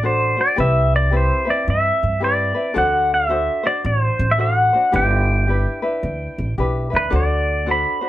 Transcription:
Already playing: upright bass A1
0.03 ukulele D4 F#4 A4 C5, pedal steel guitar C5
0.37 ukulele D4 F#4 C5
0.41 pedal steel guitar D5
0.56 upright bass C2, ukulele C4 E4 G4 B4
0.60 pedal steel guitar E5
0.96 pedal steel guitar D5
1.11 ukulele C4 E4 G4 B4
1.17 pedal steel guitar C5
1.45 ukulele C4 E4 B4
1.50 pedal steel guitar D5
1.68 upright bass G2, pedal steel guitar E5
2.03 upright bass G2
2.20 ukulele C4 E4 G4 B4
2.24 pedal steel guitar D5
2.54 ukulele C4 E4 B4
2.74 upright bass D2, ukulele D4 F#4 A4 C5
2.78 pedal steel guitar F#5
3.14 pedal steel guitar E5
3.29 ukulele D4 F#4 A4 C5
3.63 ukulele D4 F#4 C5, pedal steel guitar D5
3.85 upright bass A1, pedal steel guitar C#5
4.03 pedal steel guitar C5
4.19 upright bass A1
4.31 pedal steel guitar E5
4.37 ukulele D4 F#4 A4 C5, pedal steel guitar F#5
4.73 ukulele D4 F#4 C5
4.92 upright bass G1, ukulele D4 E4 G4 B4, pedal steel guitar G5
5.47 ukulele D4 E4 G4 B4
5.82 ukulele D4 E4 B4
6.03 upright bass D2
6.38 upright bass A1
6.58 upright bass B1, ukulele D4 E4 G4 B4
6.90 upright bass D2, ukulele D4 E4 B4
6.96 pedal steel guitar B4
7.10 upright bass D2, ukulele D4 F#4 A4 C5
7.16 pedal steel guitar D5
7.66 ukulele D4 F#4 A4 C5
7.71 pedal steel guitar B5
8.01 ukulele D4 F#4 C5

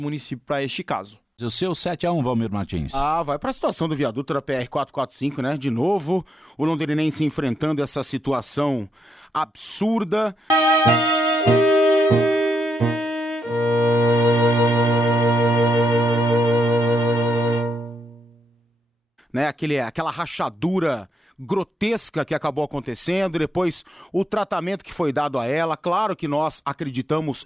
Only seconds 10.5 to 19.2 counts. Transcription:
Already playing: violin D#4 G5, viola D#5
10.86 cello A#2, violin D#4 F5
11.45 cello A#2, violin D#4 D#5, viola G4
12.11 cello A#2, violin D#4
12.81 cello A#2, violin D#4
13.49 cello A#2, viola D4, violin A#4

